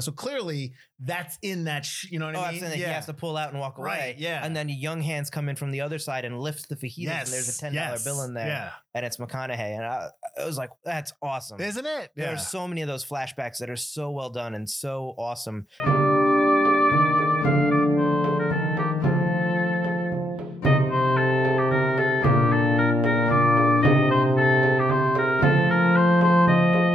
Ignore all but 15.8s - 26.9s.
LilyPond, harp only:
<<
  \new Staff \with { instrumentName = "Harp" } { \time 3/4 \key c \dorian \tempo 4 = 113 <bes d' g'>2. | <a d' f'>2. | <a c' f'>2. | <c' ees'>2. |
<bes d' f'>2 <bes d' f'>4 | <c' ees'>2. | <a c' f'>2. | }
  \new Staff \with { instrumentName = "Harp" } { \clef bass \time 3/4 \key c \dorian g2 ees4 | f2 ees4 | f2. | c2. |
bes,2. | c2. | f2. | }
>>